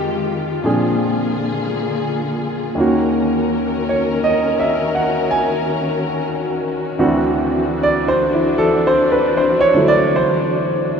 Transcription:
Already playing: F2 D#3 F3 G#3 D#4 F4 G4
0.64 A#2 D3 F3 A#3 C4 D4 G#4
2.75 D#2 D#3 A#3 F#4
2.79 D#3 C#4 F#4 A#4
3.89 C#5
4.24 D#5
4.60 E5
4.95 F#5
5.31 G#5
6.98 D2 D3 E3 C4 D4 F#4
7.83 D5
8.08 C5
8.34 E4
8.58 A4
8.87 C5
9.12 B4
9.37 C5
9.61 C#5
9.74 D3 F#3 A3 E4
9.88 D5
10.16 C5

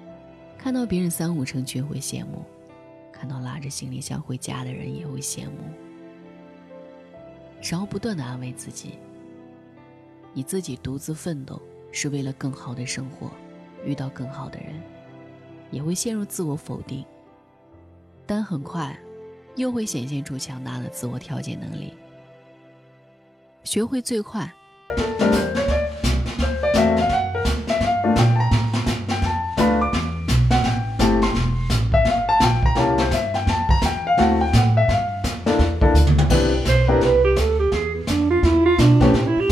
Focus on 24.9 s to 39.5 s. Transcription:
24.97 F2 A4, brush sweep, kick, snare
25.19 G3 A3 C4 D4 A#4, snare
25.32 E2, kick, snare, hi-hat pedal
25.36 C5
25.55 C#5, snare
25.68 D2 D5, brush sweep, kick, snare
26.03 C2, kick, snare, hi-hat pedal
26.26 muted upright bass stroke, snare
26.38 D2, brush sweep, kick, snare
26.42 C5
26.63 D5
26.74 E2 A3 A#3 C4 F#4, kick, snare, hi-hat pedal
26.78 E5
26.96 F5, snare
27.09 F#2 F#5, brush sweep, kick, snare
27.35 A#4
27.45 D2, kick, snare, hi-hat pedal
27.67 E5, snare
27.80 G2, brush sweep, kick, snare
27.85 F5
28.04 A3 A#3 D4 F4
28.16 A#2 G5, kick, snare, hi-hat pedal
28.36 A5
28.40 A#5
28.51 A2, brush sweep, kick, snare
28.73 snare
28.86 G2, kick, snare, hi-hat pedal
29.08 G5, snare
29.22 F2, brush sweep, kick, snare
29.26 A5
29.57 D2 A3 B3 D4 F4 B5, kick, snare, hi-hat pedal
29.81 D6
29.92 E2, brush sweep, kick, snare
30.28 B1, kick, snare, hi-hat pedal
30.51 F#5, snare
30.63 A1 G5, brush sweep, kick, snare
30.99 G1 A3 C4 E4 G4 A5, kick, snare, hi-hat pedal
31.22 C6, snare
31.34 E1, brush sweep, kick, snare
31.69 A1, kick, snare, hi-hat pedal
31.92 E5, kick
32.05 G1 F5, brush sweep, kick, snare
32.29 A5
32.40 A#1 G5, kick, snare, hi-hat pedal
32.63 A#5, kick
32.75 C2 A#3 C#4 E4 G4, brush sweep, kick, snare
32.79 A5
32.98 C5, snare
33.11 G2 E5, kick, snare, hi-hat pedal
33.34 G5, snare
33.46 F2 A5, brush sweep, kick, snare
33.69 A#5, kick
33.82 E2 G5, kick, snare, hi-hat pedal
34.07 F5
34.17 D2 A3 C4 E4 F#4 F#5, brush sweep, kick, snare
34.41 G5
34.53 A2 F#5, kick, snare, hi-hat pedal
34.77 E5
34.88 G2 F5, brush sweep, kick, snare
35.24 F2, kick, snare, hi-hat pedal
35.46 A#3 D4 E4 A4, snare
35.59 E2, brush sweep, kick, snare
35.81 A#3 D4 E4 A4, kick
35.94 D2, hi-hat pedal, mid tom
36.07 mid tom
36.18 mid tom
36.29 C2 B3 C4 D4 E4 G4, brush sweep, kick, snare, crash
36.65 B1 C5, kick, snare, hi-hat pedal
36.88 B3 C4 D4 E4 G4 A#4
37.01 C2 B4, brush sweep, kick, snare
37.24 G4
37.36 D2 A4, kick, snare, hi-hat pedal
37.59 G4
37.72 E2 G#4, brush sweep, kick, snare
37.95 B3
38.07 F2 D4, kick, snare, hi-hat pedal
38.30 F4
38.42 E2 E4, brush sweep, kick, snare
38.65 F4
38.78 B2 D4, kick, snare, hi-hat pedal
39.00 A3 B3 C4 C#4 E4 G4, kick, snare
39.13 A2 C4, brush sweep, kick, snare
39.27 E4
39.36 G4, muted upright bass stroke

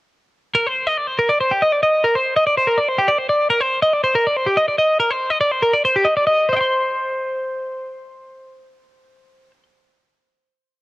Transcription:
0.55 A#4
0.67 C5
0.87 D#5
0.97 D5
1.07 C5
1.19 A#4
1.29 D5
1.41 C5
1.51 G4
1.62 D#5
1.72 D5
1.83 D#5
2.04 A#4
2.15 C5
2.36 D#5
2.47 D5
2.57 C5
2.67 A#4
2.78 D5
2.88 C5
2.98 G4
3.08 D5
3.18 C5
3.29 D5
3.50 A#4
3.61 C5
3.83 D#5
3.94 D5
4.04 C5
4.15 A#4
4.27 D5
4.37 C5
4.47 G4
4.57 D#5
4.68 D5
4.79 D#5
5.00 A#4
5.11 C5
5.30 D#5
5.41 D5
5.52 C5
5.63 A#4
5.73 D5
5.85 C5
5.96 G4
6.05 D#5
6.17 D5
6.27 D#5
6.49 C5 D#5
6.56 G5
6.61 C6

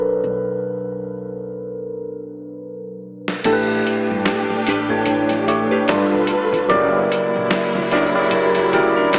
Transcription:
Already playing: B1 B2 F#3 D4 A4 A#4 B4
0.24 B1
3.28 snare
3.44 A1 A2 A3 D4 G4 A4, kick, closed hi-hat, crash
3.53 B4
3.87 closed hi-hat
4.11 G1
4.26 muted hollow-body jazz guitar stroke, snare, clap, closed hi-hat
4.50 muted upright bass stroke, snare
4.67 A1 D4 G4 B4, closed hi-hat
4.89 A2 A3 D4 G4 C#5, kick
5.06 kick, closed hi-hat
5.29 snare, closed hi-hat
5.47 A2 A3 D4 G4 C#5, closed hi-hat
5.71 D4 G4 B4
5.87 G1 G3 D4 F4 A4 A#4 B4, snare, clap, closed hi-hat
5.96 B4
6.14 B1
6.27 closed hi-hat
6.53 F1, kick, closed hi-hat
6.68 F#1 C#3 F#3 A#3 E4 G4 A#4 D5, kick, closed hi-hat
7.12 closed hi-hat
7.36 A#1
7.51 muted hollow-body jazz guitar stroke, muted upright bass stroke, snare, clap, closed hi-hat
7.75 C#2, snare
7.91 F#3 C#4 D4 E4 G4 A#4 D5, closed hi-hat
8.14 C#3 F#3 E4 G4 A#4 D5
8.31 kick, closed hi-hat
8.55 snare, closed hi-hat
8.73 D2 C#3 F#3 E4 G4 A#4 D5, kick, closed hi-hat
8.97 D4 E4 A#4
9.13 snare, clap, closed hi-hat

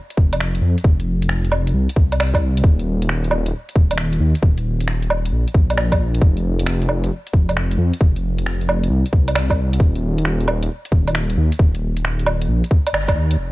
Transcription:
0.10 closed hi-hat
0.17 F1, kick
0.33 closed hi-hat, low woodblock
0.40 finger snap
0.55 closed hi-hat
0.62 F2
0.78 closed hi-hat
0.84 F1, kick
1.00 closed hi-hat
1.22 closed hi-hat
1.29 finger snap
1.45 closed hi-hat
1.52 low woodblock
1.67 closed hi-hat
1.74 C2
1.89 closed hi-hat
1.96 C2, kick
2.12 closed hi-hat, low woodblock
2.20 finger snap, low woodblock
2.34 kick, closed hi-hat, low woodblock
2.57 closed hi-hat
2.64 D#1, kick
2.79 closed hi-hat
3.02 closed hi-hat
3.09 finger snap
3.24 closed hi-hat
3.31 low woodblock
3.46 closed hi-hat
3.69 closed hi-hat
3.76 D#1, kick
3.91 closed hi-hat, low woodblock
3.98 finger snap
4.13 closed hi-hat
4.20 D#2
4.35 closed hi-hat
4.42 D#1, kick
4.58 closed hi-hat
4.80 closed hi-hat
4.88 finger snap
5.02 closed hi-hat
5.10 low woodblock
5.26 closed hi-hat
5.32 A#1
5.48 closed hi-hat
5.54 A#1, kick
5.70 closed hi-hat, low woodblock
5.78 finger snap, low woodblock
5.92 kick, closed hi-hat, low woodblock
6.15 closed hi-hat
6.22 F1, kick
6.37 closed hi-hat
6.60 closed hi-hat
6.67 finger snap
6.82 closed hi-hat
6.89 low woodblock
7.04 closed hi-hat
7.27 closed hi-hat
7.33 F1, kick
7.49 closed hi-hat, low woodblock
7.57 finger snap
7.71 closed hi-hat
7.78 F2
7.94 closed hi-hat
8.01 F1, kick
8.16 closed hi-hat
8.39 closed hi-hat
8.46 finger snap
8.61 closed hi-hat
8.69 low woodblock
8.84 closed hi-hat
8.90 C2
9.06 closed hi-hat
9.12 C2, kick
9.28 closed hi-hat, low woodblock
9.35 finger snap, low woodblock
9.50 kick, closed hi-hat, low woodblock
9.73 closed hi-hat
9.79 D#1, kick
9.95 closed hi-hat
10.18 closed hi-hat
10.25 finger snap
10.40 closed hi-hat
10.48 low woodblock
10.63 closed hi-hat
10.85 closed hi-hat
10.92 D#1, kick
11.07 closed hi-hat, low woodblock
11.15 finger snap
11.30 closed hi-hat
11.37 D#2
11.52 closed hi-hat
11.59 D#1, kick
11.74 closed hi-hat
11.96 closed hi-hat
12.05 finger snap
12.19 closed hi-hat
12.26 low woodblock
12.42 closed hi-hat
12.48 A#1
12.64 closed hi-hat
12.71 kick
12.87 closed hi-hat, low woodblock
12.93 G1, finger snap, low woodblock
13.08 kick, closed hi-hat, low woodblock
13.15 D#2
13.31 closed hi-hat
13.38 F1

